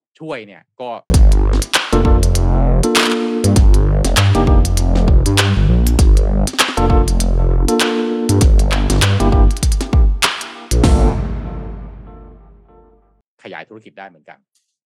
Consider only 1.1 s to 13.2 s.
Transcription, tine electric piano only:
X:1
M:4/4
L:1/16
Q:"Swing 16ths" 1/4=99
K:Gm
V:1 name="Tine electric piano"
z4 z [B,DFA] [B,DFA] z4 [B,DFA]4- [B,DFA] | z4 z [B,DEG] [B,DEG] z8 z | z4 z [B,DFA] [B,DFA] z4 [B,DFA]4- [B,DFA] | z4 z [B,D=EG] [B,DEG] z8 z |
[B,DFA]2 z12 z2 |]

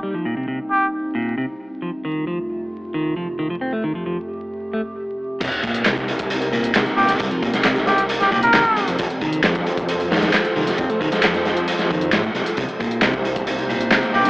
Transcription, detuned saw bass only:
X:1
M:4/4
L:1/16
Q:1/4=134
K:Cdor
V:1 name="Detuned saw bass" clef=bass
z16 | z16 | z16 | C,, z3 C,,8 z2 G,,,2 |
C,, z2 C,, C,,8 E,, z2 F,, | F,, z3 F,,8 z2 C,,2 | F,, z2 F,, F,,8 A,,2 C,, z | C,, z3 C,,8 z2 G,,,2 |]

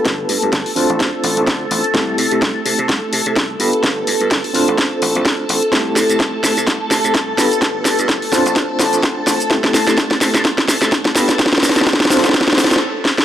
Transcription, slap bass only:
X:1
M:4/4
L:1/16
Q:"Swing 16ths" 1/4=127
K:C
V:1 name="Slap bass" clef=bass
G,,, z G,, G,, G,,, z D,, A,,, D,, z A,,, A,,, D,, z A,,, z | C,, z C, C, C,, z C, C, C,, z C, C, C,, z G,, z | G,,, z G,, G,, G,,, z D,, A,,, z2 A,,, A,,, D,, z A,,, z | C,, z C, C, C,, z C, C, C,, z C, C, C,, z G,, z |
G,,, z G,, G,, G,,, z D,, A,,, z2 A,,, A,,, D,, z A,,, z | C,, z C, C, C,, z C, C, C,, z C, C, C,, z G,, z | G,,, z G,, G,, G,,, z D,, A,,, z2 A,,, A,,, z4 |]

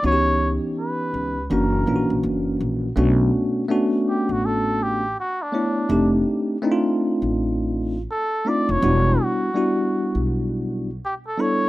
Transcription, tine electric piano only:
X:1
M:4/4
L:1/16
Q:"Swing 16ths" 1/4=82
K:Bm
V:1 name="Tine electric piano"
[E,B,C^DFG]6- [E,B,CDFG] z [E,^A,C=DF]2 [E,A,CD^EF]6 | [A,B,CDF]4 [A,B,CDF]6- [A,B,CDF] z3 [A,B,DEc]2 | [A,=CD_EG]4 [A,CDE=E=F]6- [A,CD_E=EF] z3 [A,CD_EF]2 | [G,B,DEF]4 [G,B,DEF]6- [G,B,DEF] z3 [G,B,DEA]2 |]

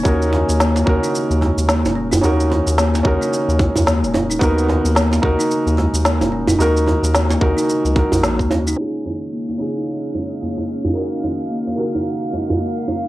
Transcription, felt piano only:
X:1
M:4/4
L:1/8
Q:"Swing 16ths" 1/4=110
K:Ebm
V:1 name="Felt piano"
[DEGB]3 [DEGB]4- [DEGB] | [DEGB]3 [DEGB]4- [DEGB] | [CEGB]3 [EGB]4- [EGB] | [EGB]3 [EGB]2 [EGB]3 |
[DEFA]3 [DEFA]4- [DEFA] | [B,EGB]3 [B,EGB]4- [B,EGB] |]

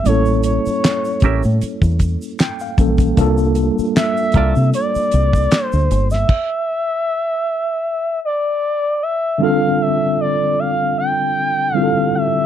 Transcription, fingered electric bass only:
X:1
M:4/4
L:1/16
Q:"Swing 16ths" 1/4=77
K:Dm
V:1 name="Fingered electric bass" clef=bass
A,,,3 z3 A,,, A,, z E,,2 z3 B,,,2 | C,,3 z3 C,, C, z2 C,,2 z D,, G,,,2 | z16 | z16 |]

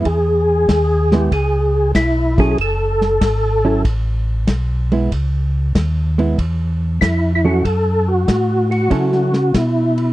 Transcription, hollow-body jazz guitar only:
X:1
M:4/4
L:1/8
Q:"Swing" 1/4=95
K:C#m
V:1 name="Hollow-body jazz guitar"
z3 [G,B,E] z3 [F,CEA] | z3 [F,CEA] z3 [G,B,E] | z3 [G,B,E] z3 [F,CEA] | z4 [F,CEA] z3 |]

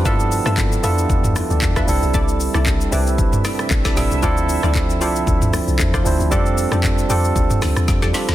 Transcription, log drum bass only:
X:1
M:4/4
L:1/16
Q:"Swing 16ths" 1/4=115
K:C
V:1 name="Log drum bass" clef=bass
G,,3 G,,3 F,,2 E,,3 D,, E,,2 C,, C,, | C,,3 C,,3 C,,4 z2 A,,,2 A,,, C,, | D,,3 D,,3 C,,2 D,,3 C,, E,,2 D,, D,, | F,,3 F,,3 F,,2 D,, z D,, E,, F,, E,, z D,, |]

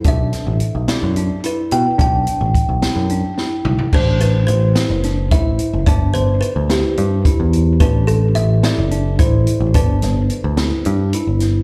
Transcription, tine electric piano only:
X:1
M:7/8
L:1/8
Q:1/4=108
K:Ador
V:1 name="Tine electric piano"
D2 z E D E2 | D2 z E D E2 | D2 z E D E2 | D2 z E D E2 |
D2 z E D E2 | D2 z E D E2 |]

